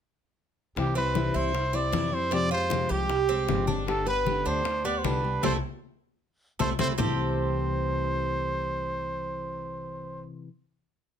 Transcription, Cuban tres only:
0.95 C4
1.34 E4
1.73 C4
1.92 E4
2.31 C4
2.51 F4
2.89 G4
3.29 C4
3.67 D4
4.07 B4
4.46 D4
4.85 B3
5.04 D4
5.43 A3 C4 E4
6.59 A3 C4 E4
6.79 A3 C4 E4
6.98 C4 G4 A4

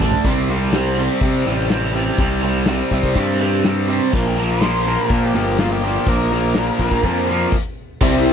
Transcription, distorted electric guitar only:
0.02 D3 A3 D4
0.26 C3 G3 C4
0.49 C3 G3 C4
0.73 C3 G3 C4
0.97 C3 G3 C4
1.22 C3 G3 C4
1.46 C3 G3 C4
1.69 C3 G3 C4
1.94 C3 G3 C4
2.18 C3 G3 C4
2.42 C3 G3 C4
2.67 C3 G3 C4
2.92 C3 G3 C4
3.16 C3 G3 C4
3.41 C3 G3 C4
3.65 C3 G3 C4
3.88 C3 G3 C4
4.14 A#2 F3 A#3
4.38 A#2 F3 A#3
4.62 A#2 F3 A#3
4.86 A#2 F3 A#3
5.11 A#2 F3 A#3
5.35 A#2 F3 A#3
5.59 A#2 F3 A#3
5.83 A#2 F3 A#3
6.08 A#2 F3 A#3
6.32 A#2 F3 A#3
6.56 A#2 F3 A#3
6.80 A#2 F3 A#3
7.05 A#2 F3 A#3
7.29 A#2 F3 A#3
8.02 C3 G3 C4

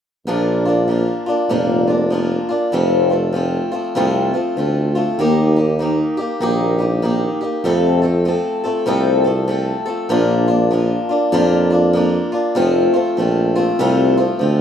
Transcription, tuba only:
0.27 A#1
1.49 F1
2.73 F1
3.96 C2
4.57 D2
5.18 D#2
6.41 A#1
7.64 F2
8.88 C2
10.10 A#1
11.33 F2
12.57 F1
13.18 A#1
13.79 C2
14.41 D2

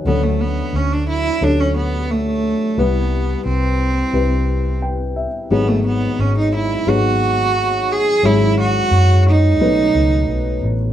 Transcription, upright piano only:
0.06 D2 D3 F#3 C#4 D4 A4
1.42 F#3 C#4 D4 A4
2.78 C2 C3 G3 E4 B4
4.13 G3 C4 E4 B4
4.82 G5
5.16 E5
5.50 G#1 G#2 F#3 B3 D#4 G#4
6.87 F#3 B3 D#4 G#4
8.23 G#1 G#2 F#3 C#4 E4 G#4
9.61 B1 B2 A3 C#4 D#4 B4

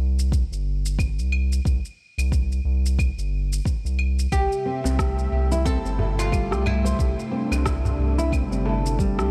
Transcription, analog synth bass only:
0.00 C2
0.52 G1
1.18 C2
1.65 C2
2.18 C2
2.65 C2
3.18 G1
3.85 C2
4.32 C2
4.85 C2
5.32 C2
5.85 G1
6.51 C2
6.99 C2
7.51 C2
7.98 C2
8.51 G1
9.18 C2

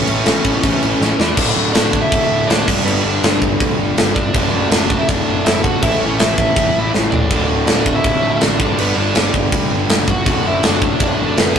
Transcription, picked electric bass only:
0.08 A1
0.26 A1
0.45 A1
0.64 A1
0.83 A1
1.00 A1
1.19 E2
1.38 D1
1.55 D1
1.75 D1
2.12 D1
2.30 D1
2.49 D1
2.68 G1
2.85 G1
3.04 G1
3.23 G1
3.42 G1
3.61 D2
3.79 G1
3.98 G1
4.16 G1
4.35 F#1
4.53 F#1
4.71 F#1
5.09 F#1
5.28 F#1
5.46 F#1
5.83 A1
6.02 A1
6.21 A1
6.38 A1
6.57 E2
6.76 A1
6.95 A1
7.13 A1
7.31 D1
7.50 D1
7.68 D1
8.04 D1
8.23 D1
8.42 A1
8.60 G1
8.78 G1
8.97 G1
9.15 G1
9.34 G1
9.52 D2
9.71 G1
9.89 G1
10.07 G1
10.26 F#1
10.45 F#1
10.64 F#1
11.00 F#1
11.20 F#1
11.38 F#1

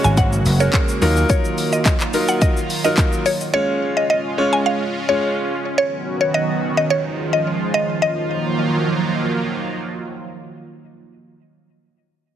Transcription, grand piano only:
Already playing: G#3 C#4 F#4 C#5
0.60 G#3 C#4 F#4 A#4
1.01 F#3 D#4 F4 A#4
2.14 F#3 D#4 F4 A#4
2.85 F#3 D#4 F4 A#4
3.54 G#3 C#4 F4 C#5
4.38 G#3 C#4 F4 C#5
5.09 G#3 C#4 F4 C#5

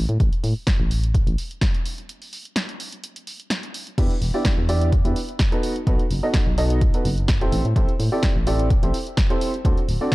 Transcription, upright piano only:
3.98 B3 D4 E4 G4 B4
4.34 B3 D4 E4 G4 D5
4.69 B3 D4 E4 G4 D5
5.05 B3 D4 E4 G4 B4
5.52 B3 D#4 F#4 A4 B4
5.87 B3 D#4 F#4 A4 B4
6.23 B3 D#4 F#4 A4 D#5
6.58 B3 D#4 F#4 A4 D#5
6.94 B3 D#4 F#4 A4 B4
7.41 C4 E4 G4 A4 C5
7.76 C4 E4 G4 A4 C5
8.12 C4 E4 G4 A4 D5
8.47 C4 E4 G4 A4 D5
8.83 C4 E4 G4 A4 C5
9.30 C4 E4 G4 A4 C5
9.65 C4 D4 F#4 A4 C5
10.01 C4 D4 F#4 A4 D5

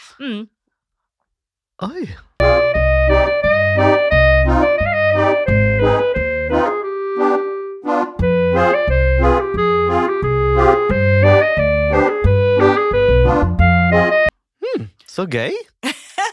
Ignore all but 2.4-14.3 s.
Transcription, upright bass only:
2.75 C2
3.44 G2
4.12 C2
4.80 G2
5.48 G#1
6.16 D#2
8.19 F2
8.87 C2
9.54 F2
10.22 C2
10.89 G2
11.57 D2
12.24 G2
12.91 G1
13.09 B1
13.25 D2
13.42 F2
13.59 F2

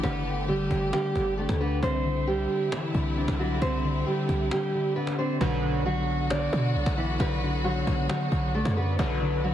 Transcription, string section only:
Already playing: D3 A3 B3 G4
1.83 D3 G3 C4 E4
5.41 D3 F#3 B3 F#4
8.99 E4

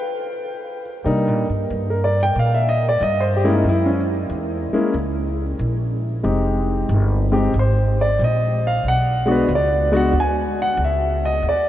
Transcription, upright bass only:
1.06 C3
1.27 A#2
1.49 G2
1.70 G2
2.36 A#2
3.01 G2
3.64 F#2
4.30 E2
4.72 muted upright bass stroke
4.94 C#2
5.59 A#1
6.24 F1
6.89 G1
7.54 G#1
8.19 A#1
8.84 B1
9.48 C#2
10.13 D2
10.77 C#2
11.43 D#2

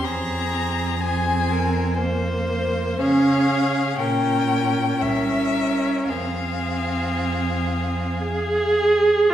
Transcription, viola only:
0.05 C4
1.01 C4
1.98 A#3
3.01 C#4
3.98 C#4
5.00 C#4
6.09 C4
8.23 G#4
9.30 F4

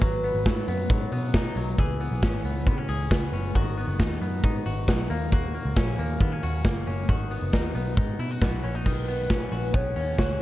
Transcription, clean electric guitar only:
0.02 F#3
0.24 B3
0.46 F#3
0.68 B3
0.90 F#3
1.12 B3
1.35 D#4
1.57 F#3
1.79 E3 G#4
2.01 B3
2.23 C#4
2.45 B3
2.67 B3
2.78 C#4
2.89 G#4
3.11 B3
3.33 C#4
3.55 D#3 F#4
3.78 B3
3.99 D#4
4.22 B3
4.44 D#4
4.66 F#4
4.88 B3
5.10 A#3
5.32 A#3 F#4
5.55 A#3
5.77 C#4
5.99 A#3
6.21 B3
6.32 C#4
6.43 F#4
6.65 A#3
6.87 C#4
7.09 D#3 F#4
7.31 B3
7.53 D#4
7.75 B3
7.98 D#4
8.20 E4
8.31 F#4
8.42 B3
8.64 C#4
8.75 D#4
8.86 D#3
9.08 B3
9.30 C#4
9.52 F#4
9.74 B3
9.96 C#4
10.19 F#4

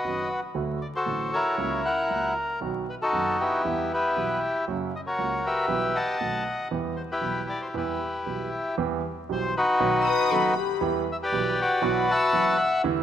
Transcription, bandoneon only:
Already playing: F#4 B4 D#5
0.82 D5
0.95 F#4 A4 C5
1.33 E4 A#4 C#5
1.85 A#4 F#5
2.90 B4
3.02 D#4 F#4 A4
3.40 B3 E4 G4
3.94 E4 G4 B4
4.96 D#5
5.07 F#4 A#4 C#5
5.46 G4 B4 E5
5.95 D#5 F#5 A5
6.96 C5
7.11 E4 G4 B4
7.49 D5
7.62 C5
7.77 E4 G4 B4
9.32 C5
9.57 D#4 F#4 B4
11.12 E5
11.23 G4 B4 D5
11.61 F#4 B4 D5
12.11 E5 F#5 A5

